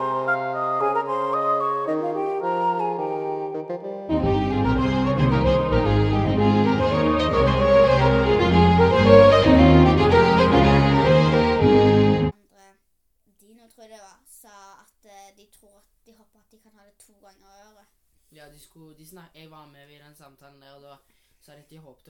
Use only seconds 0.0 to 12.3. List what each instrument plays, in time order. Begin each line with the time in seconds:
Already playing: bassoon C3
0.00 clarinet C5, flute C6
0.27 clarinet F5, flute F6
0.54 clarinet D#5, flute D#6
0.80 bassoon C#3, clarinet G#4, flute G#5
0.94 clarinet A#4, flute A#5
1.07 clarinet C5, flute C6
1.33 clarinet D#5, flute D#6
1.60 clarinet C#5, flute C#6
1.87 bassoon D#3, clarinet D#4, flute D#5
2.00 clarinet F4, flute F5
2.14 clarinet G4, flute G5
2.41 bassoon F3, clarinet A#4, flute A#5
2.79 clarinet G#4, flute G#5
2.98 bassoon D#3, clarinet G4, flute G5
3.54 bassoon D#3
3.69 bassoon F3
3.83 bassoon G3
4.09 double bass section D#2, cello section D#2, viola section C4, violin section C4 D#4, french horn section D#4, clarinet D#4, flute D#5
4.23 double bass section G1, cello section G2, violin section D#4 G4, french horn section G4, clarinet G4, flute G5
4.51 cello section G#2, violin section F4 G#4, clarinet G#4, french horn section G#4, flute G#5
4.63 double bass section A#1, cello section A#2, violin section G4 A#4, french horn section A#4, clarinet A#4, flute A#5
4.77 double bass section C2, cello section C3, violin section G#4 C5, french horn section C5, clarinet C5, flute C6
5.05 cello section C#3, violin section A#4 C#5, clarinet C#5, french horn section C#5, flute C#6
5.17 double bass section C2, cello section C3, timpani D#3, viola section D#4, violin section G#4 C5, french horn section C5, clarinet C5, flute C6
5.31 cello section A#2, violin section G4 A#4, french horn section A#4, clarinet A#4, flute A#5
5.43 double bass section C2, cello section C3, violin section G#4 C5, french horn section C5, clarinet C5, flute C6
5.70 double bass section A#1, cello section A#2, violin section G4 A#4, french horn section A#4, clarinet A#4, flute A#5
5.84 double bass section G#1, cello section G#2, violin section F4 G#4, french horn section G#4, clarinet G#4, flute G#5
6.12 cello section G2, violin section D#4 G4, french horn section G4, clarinet G4, flute G5
6.24 double bass section G#1, timpani G#2, cello section G#2, violin section C4 D#4, viola section C4, french horn section D#4, clarinet D#4, flute D#5
6.38 violin section F4 G#4, french horn section G#4, clarinet G#4, flute G#5
6.64 violin section G4 A#4, french horn section A#4, clarinet A#4, flute A#5
6.79 double bass section D#2, cello section D#2, viola section D#4, violin section G#4 C5, french horn section C5, clarinet C5, flute C6
6.92 violin section A#4 C#5, french horn section C#5, clarinet C#5, flute C#6
7.19 violin section C5 D#5, french horn section D#5, clarinet D#5, flute D#6
7.32 double bass section C2, cello section C3, viola section G#3, violin section A#4 C#5, french horn section C#5, clarinet C#5, flute C#6
7.46 violin section G#4 C5, clarinet C5, french horn section C5, flute C6
7.60 violin section A#4 C#5, clarinet C#5, french horn section C#5, flute C#6
7.85 double bass section C2, cello section C3, violin section G#4 C5, french horn section C5, clarinet C5, flute C6
7.98 violin section G4 A#4, clarinet A#4, french horn section A#4, flute A#5
8.25 violin section F4 G#4, clarinet G#4, french horn section G#4, flute G#5
8.38 double bass section F1, cello section F2, violin section C#4 F4, french horn section F4, clarinet F4, flute F5
8.52 violin section F4 G#4, clarinet G#4, french horn section G#4, flute G#5
8.78 violin section G4 A#4, french horn section A#4, clarinet A#4, flute A#5
8.92 double bass section G1, cello section G2, viola section A#3, violin section G#4 C5, french horn section C5, clarinet C5, flute C6
9.05 violin section A#4 C#5, french horn section C#5, clarinet C#5, flute C#6
9.31 violin section C5 D#5, clarinet D#5, french horn section D#5, flute D#6
9.44 double bass section D#2, cello section D#2, timpani D#3, violin section C4 D#4, viola section C4, french horn section D#4, clarinet D#4, flute D#5
9.58 violin section C#4 F4, clarinet F4, french horn section F4, flute F5
9.85 violin section D#4 G4, clarinet G4, french horn section G4, flute G5
9.97 double bass section F1, cello section F2, viola section G#3, violin section F4 G#4, french horn section G#4, clarinet G#4, flute G#5
10.11 violin section G4 A#4, french horn section A#4, clarinet A#4, flute A#5
10.38 violin section G#4 C5, clarinet C5, french horn section C5, flute C6
10.51 double bass section C#2, cello section C#3, violin section C#4 F4, clarinet F4, french horn section F4, flute F5
10.65 violin section F4 G#4, clarinet G#4, french horn section G#4, flute G#5
10.92 violin section G4 A#4, clarinet A#4, french horn section A#4, flute A#5
11.05 double bass section D#2, cello section D#3, viola section A#3, violin section G#4 C5, clarinet C5, french horn section C5, flute C6
11.32 violin section G4 A#4, clarinet A#4, french horn section A#4, flute A#5
11.60 double bass section G#1, cello section G#2, timpani G#2, viola section C4, violin section D#4 G#4, clarinet G#4, french horn section G#4, flute G#5
12.16 double bass section D#2, cello section D#2